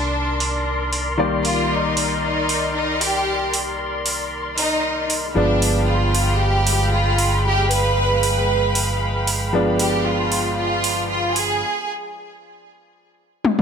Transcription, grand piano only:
0.00 1.15 D#3 medium
0.00 1.16 G3 medium
0.00 1.16 A#3 medium
0.00 1.16 D5 medium
1.18 5.33 D#3 medium
1.18 5.33 G3 medium
1.18 5.33 A#3 medium
1.18 5.34 D5 medium
5.35 9.50 F3 medium
5.35 9.50 G#3 medium
5.35 9.51 B3 medium
5.35 9.51 D4 medium
9.53 11.62 F3 medium
9.53 11.62 G#3 medium
9.53 11.63 B3 medium
9.53 11.63 D4 medium

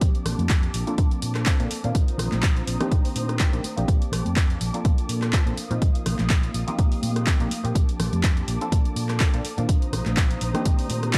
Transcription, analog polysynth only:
0.00 0.84 F3 medium
0.00 0.84 A#3 medium
0.00 0.84 C4 medium
0.00 0.84 D4 medium
0.00 0.85 G4 medium
0.87 0.95 F3 medium
0.87 0.95 A#3 medium
0.87 0.95 C4 medium
0.87 0.95 D4 medium
0.87 0.96 A4 medium
0.98 1.44 F3 medium
0.98 1.44 A#3 medium
0.98 1.44 C4 medium
0.98 1.44 D4 medium
0.98 1.44 A4 medium
1.46 1.56 F3 medium
1.46 1.56 A#3 medium
1.46 1.56 C4 medium
1.46 1.57 D4 medium
1.46 1.57 A4 medium
1.59 1.68 F3 medium
1.59 1.68 A#3 medium
1.59 1.68 C4 medium
1.59 1.68 D4 medium
1.59 1.68 A4 loud
1.83 2.77 D#3 medium
1.83 2.77 A#3 medium
1.83 2.78 C4 medium
1.83 2.78 D4 medium
1.83 2.78 F4 medium
2.80 2.89 D#3 medium
2.80 2.89 A#3 medium
2.80 2.89 C4 medium
2.80 2.89 D4 medium
2.80 2.89 G4 medium
2.91 3.37 D#3 medium
2.91 3.37 A#3 medium
2.91 3.37 C4 medium
2.91 3.38 D4 medium
2.91 3.38 G4 medium
3.40 3.50 D#3 medium
3.40 3.50 A#3 medium
3.40 3.50 C4 medium
3.40 3.50 D4 medium
3.40 3.50 G4 medium
3.52 3.61 D#3 medium
3.52 3.61 A#3 medium
3.52 3.61 C4 medium
3.52 3.61 D4 medium
3.52 3.61 G4 loud
3.76 4.71 F3 medium
3.76 4.71 A#3 medium
3.76 4.71 C4 medium
3.76 4.71 D4 medium
3.76 4.71 G4 medium
4.74 4.82 F3 medium
4.74 4.82 A#3 medium
4.74 4.82 C4 medium
4.74 4.82 D4 medium
4.74 4.82 A4 medium
4.85 5.31 F3 medium
4.85 5.31 A#3 medium
4.85 5.31 C4 medium
4.85 5.31 D4 medium
4.85 5.31 A4 medium
5.33 5.43 F3 medium
5.33 5.43 A#3 medium
5.33 5.43 C4 medium
5.33 5.43 D4 medium
5.33 5.44 A4 loud
5.46 5.55 F3 medium
5.46 5.55 A#3 medium
5.46 5.55 C4 medium
5.46 5.55 D4 medium
5.46 5.55 A4 loud
5.70 6.64 F3 medium
5.70 6.64 A#3 medium
5.70 6.65 C4 medium
5.70 6.65 D#4 medium
5.70 6.65 F4 medium
6.67 6.76 F3 medium
6.67 6.76 A#3 medium
6.67 6.76 C4 medium
6.67 6.76 D#4 medium
6.67 6.76 G4 medium
6.78 7.24 F3 medium
6.78 7.24 A#3 medium
6.78 7.24 C4 medium
6.78 7.25 D#4 medium
6.78 7.25 G4 medium
7.27 7.37 F3 medium
7.27 7.37 A#3 medium
7.27 7.37 C4 medium
7.27 7.37 D#4 medium
7.27 7.37 G4 loud
7.40 7.48 F3 medium
7.40 7.48 A#3 medium
7.40 7.49 C4 medium
7.40 7.49 D#4 medium
7.40 7.49 G4 loud
7.63 8.58 F3 medium
7.63 8.58 A#3 medium
7.63 8.58 C4 medium
7.63 8.58 D4 medium
7.63 8.58 G4 medium
8.61 8.69 F3 medium
8.61 8.69 A#3 medium
8.61 8.69 C4 medium
8.61 8.70 D4 medium
8.61 8.70 A4 medium
8.72 9.18 F3 medium
8.72 9.18 A#3 medium
8.72 9.18 C4 medium
8.72 9.18 D4 medium
8.72 9.18 A4 medium
9.20 9.30 F3 medium
9.20 9.30 A#3 medium
9.20 9.30 C4 medium
9.20 9.31 D4 medium
9.20 9.31 A4 loud
9.33 9.42 F3 medium
9.33 9.42 A#3 medium
9.33 9.42 C4 medium
9.33 9.42 D4 medium
9.33 9.42 A4 loud
9.57 10.51 D#3 medium
9.57 10.51 A#3 medium
9.57 10.52 C4 medium
9.57 10.52 D4 medium
9.57 10.52 F4 medium
10.54 10.63 D#3 medium
10.54 10.63 A#3 medium
10.54 10.63 C4 medium
10.54 10.63 D4 medium
10.54 10.63 G4 medium
10.65 11.11 D#3 medium
10.65 11.11 A#3 medium
10.65 11.12 C4 medium
10.65 11.12 D4 medium
10.65 11.12 G4 medium
11.14 11.17 D#3 medium
11.14 11.17 A#3 medium
11.14 11.17 C4 medium
11.14 11.17 D4 medium

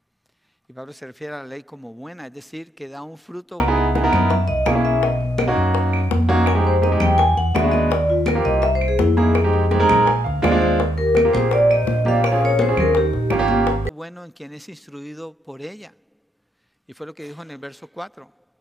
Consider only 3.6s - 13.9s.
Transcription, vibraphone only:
3.60 3.91 F#5 medium
4.30 4.48 E5 medium
4.48 4.66 D#5 loud
4.66 4.84 F5 medium
4.85 5.02 E5 medium
5.03 5.53 D#5 medium
6.48 6.65 G#5 medium
6.67 6.84 C5 medium
6.83 7.01 D#5 medium
7.02 7.19 G5 medium
7.18 7.36 G#5 loud
7.37 7.55 F#5 loud
7.55 7.73 E5 medium
7.72 7.90 D#5 loud
7.91 8.09 D5 medium
8.10 8.27 F4 medium
8.27 8.45 A#4 medium
8.45 8.63 D#5 loud
8.62 8.74 E5 loud
8.75 8.87 C5 medium
8.88 8.99 G#4 medium
9.00 9.17 E4 medium
9.18 10.04 G#4 medium
10.98 11.31 A#4 medium
11.33 11.52 C5 medium
11.53 11.61 D5 loud
11.71 12.07 D#5 loud
12.08 12.25 F5 medium
12.26 12.42 F5 loud
12.45 12.62 C#5 loud
12.62 12.79 C5 medium
12.80 12.88 A#4 medium
12.97 13.46 G4 medium

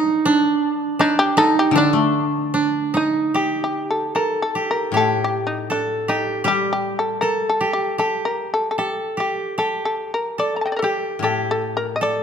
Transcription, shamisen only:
1.01 1.17 D#4 medium
1.19 1.36 G4 medium
1.38 1.55 A4 loud
1.59 1.75 G4 medium
1.78 2.54 D4 medium
2.54 2.91 A#3 medium
2.97 3.33 D#4 medium
3.36 3.60 G4 medium
3.64 3.88 G4 medium
3.91 4.14 A4 medium
4.16 4.40 A#4 medium
4.42 4.67 A4 medium
4.71 4.94 A#4 medium
4.97 5.20 A4 medium
5.24 5.46 G4 medium
5.47 5.70 D#4 medium
5.72 6.07 D4 medium
6.09 6.44 D#4 medium
6.48 6.71 G4 medium
6.73 6.96 G4 medium
6.99 7.21 A4 medium
7.21 7.46 A#4 medium
7.50 7.73 A4 medium
7.73 7.97 G4 medium
7.99 8.23 A4 medium
8.25 8.49 A#4 medium
8.54 8.70 A4 medium
8.71 8.78 A4 soft
8.79 9.16 G4 medium
9.20 9.57 G4 medium
9.59 9.84 A4 medium
9.85 10.11 A4 medium
10.14 10.39 A#4 medium
10.39 10.56 D5 medium
10.56 10.61 A#5 soft
10.61 10.65 A5 soft
10.66 10.72 D#5 soft
10.66 10.79 G5 soft
10.72 10.76 D5 soft
10.76 10.93 A4 soft
10.76 10.83 A#4 soft
10.84 11.20 G4 medium
11.24 11.48 A4 medium
11.51 11.74 A4 medium
11.77 11.94 A#4 medium
11.96 12.02 D#5 medium
12.03 12.22 D5 medium

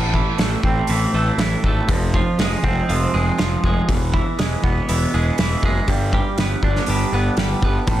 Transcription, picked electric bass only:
0.00 0.21 A1 medium
0.38 0.55 A1 medium
0.64 0.80 A1 medium
0.89 1.05 A1 medium
1.14 1.30 A1 medium
1.38 1.54 A1 medium
1.64 1.80 G#1 medium
1.88 2.20 F1 medium
2.38 2.55 F1 medium
2.63 2.79 F1 medium
2.90 3.05 F1 medium
3.14 3.30 F1 medium
3.40 3.56 F1 medium
3.64 3.80 F1 medium
3.88 4.20 E1 medium
4.39 4.55 E1 medium
4.63 4.79 E1 medium
4.89 5.05 E1 medium
5.14 5.30 E1 medium
5.39 5.54 E1 medium
5.63 5.79 F#1 medium
5.88 6.20 G1 medium
6.38 6.54 G1 medium
6.62 6.79 G1 medium
6.88 7.04 G1 medium
7.12 7.28 G1 medium
7.37 7.53 G1 medium
7.62 7.78 G1 medium
7.87 8.00 A1 medium

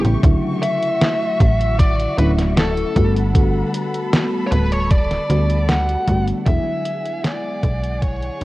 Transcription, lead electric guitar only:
0.63 1.83 E5 loud
1.79 2.18 D5 loud
2.18 2.29 B4 medium
2.57 3.12 A4 medium
4.47 4.52 C#5 medium
4.52 4.72 B4 loud
4.72 4.91 C#5 medium
4.91 5.69 D5 loud
5.69 6.24 F#5 loud
6.47 7.21 E5 loud
7.25 8.02 D5 loud
8.02 8.44 C#5 loud

